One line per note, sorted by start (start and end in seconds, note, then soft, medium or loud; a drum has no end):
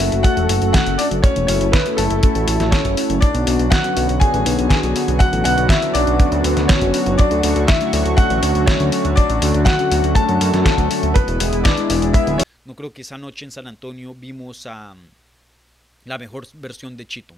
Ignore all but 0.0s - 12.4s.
0.00 0.11 F#1 medium
0.00 0.22 A3 medium
0.00 3.18 A3 medium
0.00 0.22 C#4 medium
0.00 0.21 E4 medium
0.00 0.22 F#4 medium
0.00 1.22 F#4 medium
0.00 0.22 A4 medium
0.00 0.25 E5 medium
0.12 0.23 F#1 medium
0.12 closed hi-hat soft
0.23 0.59 A3 medium
0.23 0.59 C#4 medium
0.23 0.59 F#4 medium
0.23 0.71 F#4 medium
0.23 0.59 A4 loud
0.23 0.71 F#5 loud
0.23 kick loud
0.23 closed hi-hat medium
0.37 0.48 E1 medium
0.37 closed hi-hat soft
0.49 0.60 F#1 medium
0.49 open hi-hat loud
0.62 0.73 F#1 medium
0.62 0.96 A3 medium
0.62 0.96 C#4 medium
0.62 0.96 F#4 medium
0.62 0.96 A4 loud
0.62 closed hi-hat soft
0.73 0.98 F#4 medium
0.73 0.99 F#5 loud
0.73 kick loud
0.73 snare loud
0.73 closed hi-hat medium
0.86 0.98 F#1 medium
0.86 closed hi-hat soft
0.98 1.16 A3 medium
0.98 1.17 C#4 medium
0.98 1.06 D4 medium
0.98 1.16 F#4 medium
0.98 1.16 A4 medium
0.98 1.04 D5 medium
0.98 open hi-hat medium
1.11 1.22 F#1 medium
1.11 closed hi-hat soft
1.22 1.47 C#4 medium
1.22 3.20 E4 medium
1.22 1.45 C#5 loud
1.22 kick loud
1.22 closed hi-hat medium
1.36 1.47 E1 medium
1.36 closed hi-hat soft
1.47 1.60 F#1 medium
1.47 1.66 A3 medium
1.47 1.66 C#4 medium
1.47 1.72 C#4 medium
1.47 1.66 F#4 medium
1.47 1.66 A4 medium
1.47 1.71 C#5 medium
1.47 open hi-hat loud
1.61 1.72 F#1 medium
1.61 closed hi-hat soft
1.72 1.97 B3 medium
1.72 1.98 B4 medium
1.72 kick loud
1.72 snare loud
1.72 closed hi-hat medium
1.86 2.20 A3 medium
1.86 2.20 C#4 medium
1.86 2.20 F#4 medium
1.86 2.20 A4 medium
1.86 closed hi-hat soft
1.97 2.09 F#1 medium
1.97 2.69 A3 medium
1.97 2.74 A4 loud
1.97 open hi-hat medium
2.10 2.21 F#1 medium
2.10 closed hi-hat soft
2.23 2.57 A3 medium
2.23 2.57 C#4 medium
2.23 2.57 F#4 medium
2.23 2.57 A4 loud
2.23 kick loud
2.23 closed hi-hat medium
2.35 2.46 A1 medium
2.35 closed hi-hat soft
2.48 2.59 A1 medium
2.48 open hi-hat loud
2.60 2.71 A1 medium
2.60 2.94 A3 medium
2.60 2.94 C#4 medium
2.60 2.94 F#4 medium
2.60 2.94 A4 loud
2.60 snare soft
2.60 closed hi-hat soft
2.71 3.19 C#4 medium
2.71 3.23 C#5 medium
2.71 kick loud
2.71 snare loud
2.71 closed hi-hat medium
2.85 2.96 F#1 medium
2.85 kick medium
2.85 closed hi-hat soft
2.97 3.15 A3 medium
2.97 3.15 C#4 medium
2.97 3.15 F#4 medium
2.97 3.15 A4 medium
2.97 open hi-hat medium
3.10 3.21 F#1 medium
3.10 closed hi-hat soft
3.21 7.15 D3 medium
3.21 11.11 F#3 medium
3.21 7.15 B3 medium
3.21 3.69 D4 medium
3.21 11.11 F#4 medium
3.21 3.72 D5 loud
3.21 kick loud
3.21 closed hi-hat medium
3.35 3.45 B1 medium
3.35 closed hi-hat soft
3.47 3.58 B1 medium
3.47 3.64 B3 medium
3.47 3.64 C#4 medium
3.47 3.64 D4 medium
3.47 3.64 F#4 medium
3.47 open hi-hat loud
3.59 3.70 B1 medium
3.59 closed hi-hat soft
3.70 4.18 F#4 medium
3.70 4.17 F#5 loud
3.70 kick loud
3.70 snare loud
3.70 closed hi-hat medium
3.84 4.18 B3 medium
3.84 4.18 C#4 medium
3.84 4.18 D4 medium
3.84 4.18 F#4 medium
3.84 closed hi-hat soft
3.97 4.08 B1 medium
3.97 open hi-hat medium
4.09 4.20 B1 medium
4.09 closed hi-hat soft
4.20 4.55 B3 medium
4.20 4.55 C#4 medium
4.20 4.55 D4 medium
4.20 4.56 F#4 loud
4.20 4.68 G#4 medium
4.20 4.67 G#5 loud
4.20 kick loud
4.20 closed hi-hat medium
4.34 4.45 A1 medium
4.34 closed hi-hat soft
4.46 4.57 B1 medium
4.46 open hi-hat loud
4.58 4.69 B1 medium
4.58 4.93 B3 medium
4.58 4.93 C#4 medium
4.58 4.93 D4 medium
4.58 4.93 F#4 loud
4.58 closed hi-hat soft
4.69 5.17 G#4 medium
4.69 5.21 G#5 loud
4.69 kick loud
4.69 snare loud
4.69 closed hi-hat medium
4.83 4.94 B1 medium
4.83 closed hi-hat soft
4.96 5.13 B3 medium
4.96 5.13 C#4 medium
4.96 5.13 D4 medium
4.96 5.13 F#4 medium
4.96 open hi-hat medium
5.08 5.19 B1 medium
5.08 closed hi-hat soft
5.19 5.44 F#4 medium
5.19 5.42 F#5 loud
5.19 kick loud
5.19 closed hi-hat medium
5.33 5.44 A1 medium
5.33 closed hi-hat soft
5.44 5.56 B1 medium
5.44 5.63 B3 medium
5.44 5.63 C#4 medium
5.44 5.63 D4 medium
5.44 5.63 F#4 medium
5.44 5.69 F#4 medium
5.44 5.68 F#5 loud
5.44 open hi-hat loud
5.58 5.69 B1 medium
5.58 closed hi-hat soft
5.68 5.93 E4 medium
5.68 5.95 E5 loud
5.68 kick loud
5.68 snare loud
5.68 closed hi-hat medium
5.82 6.17 B3 medium
5.82 6.17 C#4 medium
5.82 6.17 D4 medium
5.82 6.17 F#4 medium
5.82 closed hi-hat soft
5.94 6.06 B1 medium
5.94 6.66 D4 medium
5.94 6.65 D5 loud
5.94 open hi-hat medium
6.07 6.18 B1 medium
6.07 closed hi-hat soft
6.20 6.42 B3 medium
6.20 6.42 C#4 medium
6.20 6.42 D4 medium
6.20 6.42 F#4 loud
6.20 kick loud
6.20 closed hi-hat medium
6.32 6.43 D2 medium
6.32 closed hi-hat soft
6.44 6.55 D2 medium
6.44 6.79 B3 medium
6.44 6.79 C#4 medium
6.44 6.79 D4 medium
6.44 6.79 F#4 loud
6.44 open hi-hat medium
6.57 6.68 D2 medium
6.57 snare soft
6.57 closed hi-hat soft
6.68 7.16 C#4 medium
6.68 7.20 C#5 loud
6.68 kick loud
6.68 snare loud
6.68 closed hi-hat medium
6.81 6.93 F#1 medium
6.81 6.91 B3 medium
6.81 6.91 C#4 medium
6.81 6.91 D4 medium
6.81 6.91 F#4 loud
6.81 kick medium
6.81 closed hi-hat soft
6.94 7.17 B3 medium
6.94 7.17 C#4 medium
6.94 7.17 D4 medium
6.94 7.17 F#4 medium
6.94 open hi-hat medium
7.06 7.17 F#1 medium
7.06 closed hi-hat soft
7.18 11.12 D3 medium
7.18 11.12 A3 medium
7.18 7.65 D4 medium
7.18 7.64 D5 loud
7.18 9.15 C#6 medium
7.18 kick loud
7.18 closed hi-hat medium
7.31 7.42 D2 medium
7.31 closed hi-hat soft
7.43 7.55 D2 medium
7.43 7.61 A3 medium
7.43 7.61 C#4 medium
7.43 7.61 D4 medium
7.43 7.61 F#4 medium
7.43 open hi-hat loud
7.56 7.67 D2 medium
7.56 closed hi-hat soft
7.67 8.15 E4 medium
7.67 8.14 E5 loud
7.67 kick loud
7.67 snare loud
7.67 closed hi-hat medium
7.81 8.15 A3 medium
7.81 8.15 C#4 medium
7.81 8.15 D4 medium
7.81 8.15 F#4 medium
7.81 closed hi-hat soft
7.93 8.04 D2 medium
7.93 open hi-hat medium
8.06 8.17 D2 medium
8.06 closed hi-hat soft
8.17 8.52 A3 loud
8.17 8.52 C#4 medium
8.17 8.52 D4 medium
8.17 8.52 F#4 loud
8.17 8.65 F#4 medium
8.17 8.63 F#5 loud
8.17 kick loud
8.17 closed hi-hat medium
8.30 8.41 A1 medium
8.30 closed hi-hat soft
8.43 8.54 D2 loud
8.43 open hi-hat loud
8.55 8.66 D2 medium
8.55 8.89 A3 medium
8.55 8.89 C#4 medium
8.55 8.89 D4 medium
8.55 8.89 F#4 loud
8.55 closed hi-hat soft
8.66 9.14 C#4 medium
8.66 9.13 C#5 loud
8.66 kick loud
8.66 snare loud
8.66 closed hi-hat medium
8.80 8.91 D2 medium
8.80 closed hi-hat soft
8.92 9.10 A3 medium
8.92 9.10 C#4 medium
8.92 9.10 D4 medium
8.92 9.10 F#4 medium
8.92 open hi-hat medium
9.05 9.16 D2 medium
9.05 closed hi-hat soft
9.16 9.64 D4 medium
9.16 9.62 D5 loud
9.16 kick loud
9.16 closed hi-hat medium
9.30 9.40 A1 medium
9.30 closed hi-hat soft
9.42 9.53 D2 medium
9.42 9.60 A3 medium
9.42 9.60 C#4 medium
9.42 9.60 D4 medium
9.42 9.60 F#4 medium
9.42 open hi-hat loud
9.54 9.65 D2 medium
9.54 closed hi-hat soft
9.65 10.13 F#4 medium
9.65 10.12 F#5 loud
9.65 kick loud
9.65 snare loud
9.65 closed hi-hat medium
9.79 10.13 A3 medium
9.79 10.13 C#4 medium
9.79 10.13 D4 medium
9.79 10.13 F#4 medium
9.79 closed hi-hat soft
9.92 10.03 D2 medium
9.92 open hi-hat medium
10.04 10.15 D2 medium
10.04 closed hi-hat soft
10.15 10.51 A3 loud
10.15 10.51 C#4 medium
10.15 10.51 D4 medium
10.15 10.51 F#4 loud
10.15 10.63 A4 medium
10.15 10.67 A5 loud
10.15 kick loud
10.15 closed hi-hat medium
10.29 10.40 F#2 medium
10.29 closed hi-hat soft
10.41 10.52 F#2 loud
10.41 open hi-hat loud
10.54 10.65 F#2 medium
10.54 10.88 A3 medium
10.54 10.88 C#4 medium
10.54 10.88 D4 medium
10.54 10.88 F#4 loud
10.54 snare soft
10.54 closed hi-hat soft
10.65 11.13 A3 medium
10.65 11.11 A4 loud
10.65 kick loud
10.65 snare loud
10.65 closed hi-hat medium
10.78 10.89 D2 medium
10.78 kick medium
10.78 closed hi-hat soft
10.91 11.08 A3 medium
10.91 11.08 C#4 medium
10.91 11.08 D4 medium
10.91 11.08 F#4 medium
10.91 open hi-hat medium
11.03 11.14 D2 medium
11.03 closed hi-hat soft
11.14 12.44 G#3 medium
11.14 12.44 B3 medium
11.14 11.62 B3 medium
11.14 12.44 E4 medium
11.14 11.66 B4 loud
11.14 kick loud
11.14 closed hi-hat medium
11.28 11.39 E1 medium
11.28 closed hi-hat soft
11.40 11.51 E1 medium
11.40 11.58 G#3 medium
11.40 11.58 B3 medium
11.40 11.58 E4 medium
11.40 11.58 G#4 medium
11.40 open hi-hat loud
11.53 11.64 E1 medium
11.53 closed hi-hat soft
11.64 12.12 D4 medium
11.64 12.10 D5 loud
11.64 kick loud
11.64 snare loud
11.64 closed hi-hat medium
11.77 12.12 G#3 medium
11.77 12.12 B3 medium
11.77 12.12 E4 medium
11.77 12.12 G#4 medium
11.77 closed hi-hat soft
11.90 12.01 E1 medium
11.90 open hi-hat loud
12.02 12.13 E1 medium
12.02 closed hi-hat soft
12.13 12.44 G#3 loud
12.13 12.44 B3 medium
12.13 12.44 E4 medium
12.13 12.38 E4 medium
12.13 12.44 G#4 loud
12.13 12.37 E5 loud
12.13 kick loud
12.13 closed hi-hat medium
12.27 12.38 D1 medium
12.27 closed hi-hat soft
12.38 12.44 E1 loud
12.38 12.44 C#4 medium
12.38 12.44 C#5 loud
12.38 open hi-hat loud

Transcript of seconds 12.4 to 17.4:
no creo que esa noche en San Antonio vimos a la mejor versión de Chito.